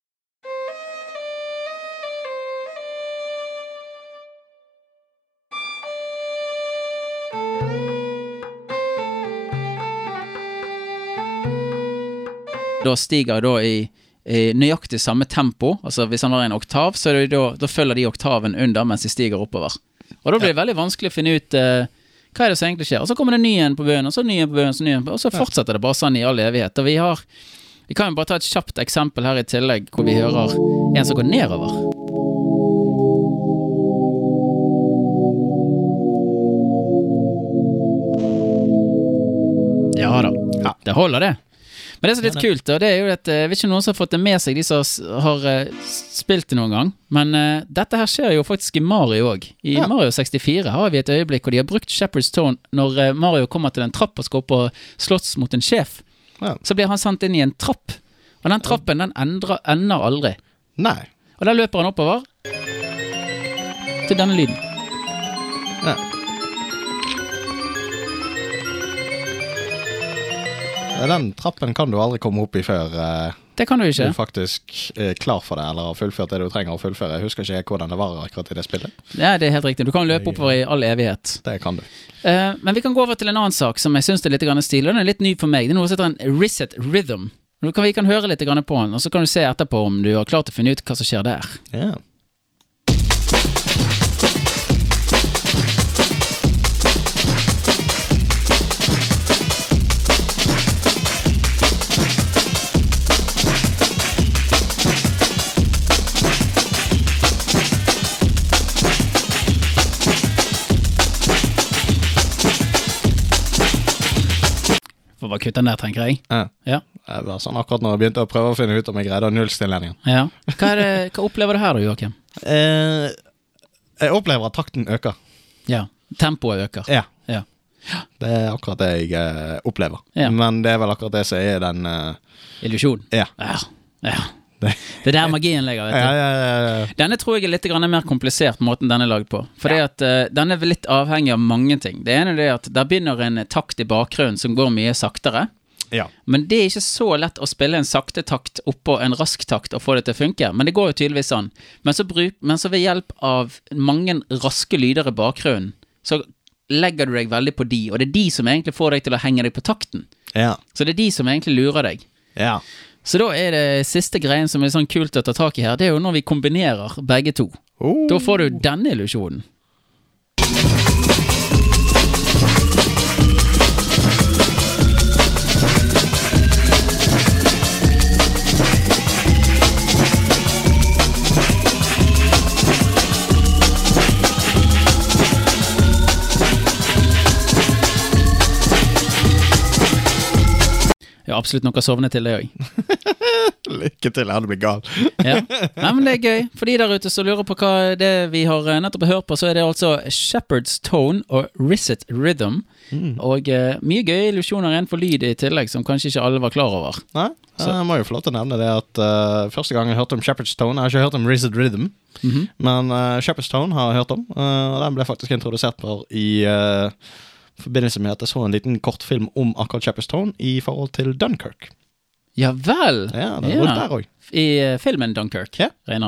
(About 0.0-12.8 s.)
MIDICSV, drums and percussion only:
0, 0, Header, 1, 2, 480
1, 0, Start_track
1, 0, Tempo, 500000
1, 12326, End_track
2, 0, Start_track
2, 0, Title_t, "Darbuka"
2, 7304, Note_on_c, 9, 64, 88
2, 7400, Note_off_c, 9, 64, 0
2, 7565, Note_on_c, 9, 63, 55
2, 7661, Note_off_c, 9, 63, 0
2, 7830, Note_on_c, 9, 62, 20
2, 7926, Note_off_c, 9, 62, 0
2, 8090, Note_on_c, 9, 63, 64
2, 8186, Note_off_c, 9, 63, 0
2, 8355, Note_on_c, 9, 63, 59
2, 8451, Note_off_c, 9, 63, 0
2, 8618, Note_on_c, 9, 62, 20
2, 8714, Note_off_c, 9, 62, 0
2, 8881, Note_on_c, 9, 62, 24
2, 8977, Note_off_c, 9, 62, 0
2, 9143, Note_on_c, 9, 64, 76
2, 9239, Note_off_c, 9, 64, 0
2, 9408, Note_on_c, 9, 63, 59
2, 9504, Note_off_c, 9, 63, 0
2, 9677, Note_on_c, 9, 62, 21
2, 9773, Note_off_c, 9, 62, 0
2, 9938, Note_on_c, 9, 63, 62
2, 10034, Note_off_c, 9, 63, 0
2, 10202, Note_on_c, 9, 63, 57
2, 10298, Note_off_c, 9, 63, 0
2, 10467, Note_on_c, 9, 62, 22
2, 10563, Note_off_c, 9, 62, 0
2, 10730, Note_on_c, 9, 62, 23
2, 10826, Note_off_c, 9, 62, 0
2, 10988, Note_on_c, 9, 64, 79
2, 11084, Note_off_c, 9, 64, 0
2, 11251, Note_on_c, 9, 63, 57
2, 11347, Note_off_c, 9, 63, 0
2, 11521, Note_on_c, 9, 62, 23
2, 11617, Note_off_c, 9, 62, 0
2, 11773, Note_on_c, 9, 63, 58
2, 11869, Note_off_c, 9, 63, 0
2, 12035, Note_on_c, 9, 63, 62
2, 12131, Note_off_c, 9, 63, 0
2, 12326, End_track
0, 0, End_of_file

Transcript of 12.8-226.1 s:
da stiger da i, i nøyaktig samme tempo. Altså Hvis han har en oktav, så det da, da følger de oktaven under mens de stiger oppover. Og da blir det veldig vanskelig å finne ut eh, hva er det som egentlig skjer. Og så kommer det ny en på bøen, og så ny en på bøen så ny en på, og så fortsetter det bare sånn i all evighet. Og vi har Vi kan jo bare ta et kjapt eksempel her i tillegg, hvor vi hører en som går nedover. Det holder det. Men det som er litt kult, da, det er jo at eh, jeg vet ikke noen som har fått det med seg, de som har eh, spilt det noen gang. Men uh, dette her skjer jo faktisk i Mario òg. I Ja. Mario 64 har vi et øyeblikk hvor de har brukt Shepherd's Tone når eh, Mario kommer til en trapp og skal opp og slåss mot en sjef. Ja. Så blir han sendt inn i en trapp. Og den trappen den endrer, ender aldri. Nei. Og der løper han oppover til denne lyden. Ja. Den trappen kan du aldri komme opp i før eh, Det kan du du faktisk er klar for det, eller har fullført det du trenger å fullføre. Jeg husker ikke hvordan det var akkurat i det spillet. Ja, det er helt riktig. Du kan løpe oppover i all evighet. Det kan du. Eh, men vi kan gå over til en annen sak som jeg syns er litt stilig. Den er litt ny for meg. Det er noe som heter en Reset Rhythm. Kan Vi kan høre litt på den, og så kan du se etterpå om du har klart å finne ut hva som skjer der. Ja. Får bare kutte den der, tenker jeg. Ja. Ja. Det var sånn akkurat når jeg begynte å prøve å finne ut om jeg greide nullstillingen. ja. Hva, det, hva opplever du her da, Joakim? Eh, jeg opplever at takten øker. Ja. Tempoet øker. Ja. Ja. Det er akkurat det jeg eh, opplever. Men det er vel akkurat det som er den eh, Illusjon. Ja. Ja. Det- er der magien ligger, vet du. ja, ja, ja, ja. Denne tror jeg er litt mer komplisert, måten den er lagd på. Fordi at uh, Den er litt avhengig av mange ting. Det ene er at der begynner en takt i bakgrunnen som går mye saktere. ja. Men det er ikke så lett å spille en sakte takt oppå en rask takt og få det til å funke. Men det går jo tydeligvis sånn. Men så, bruk, men så ved hjelp av mange raske lyder i bakgrunnen, så legger du deg veldig på de, og det er de som egentlig får deg til å henge deg på takten. ja. Så det er de som egentlig lurer deg. ja. Så da er det siste greien som er sånn kult å ta tak i her, det er jo når vi kombinerer begge to. Oh. Da får du denne illusjonen. Absolutt noe å sovne til, det òg. Lykke til, jeg hadde blitt gal. Ja. Nei, men det er gøy. For de der ute som lurer på hva det vi har eh, nettopp hørt på, så er det altså Shepherd's Tone og Risset Rhythm. Og uh, mye gøye illusjoner innenfor lyd i tillegg, som kanskje ikke alle var klar over. Nei, jeg må jo få lov til å nevne det at uh, første gang jeg hørte om Shepherd's Tone Jeg har ikke hørt om Risset Rhythm, Mhm. men uh, Shepherd's Tone har jeg hørt om. og den ble faktisk introdusert for i eh, forbindelse med at jeg så en liten kortfilm om akkurat Shepherd's Tone i forhold til Dunkerque. Ja vel! Ja, det er ja. der. I uh, filmen Dunkirk, Ja. regner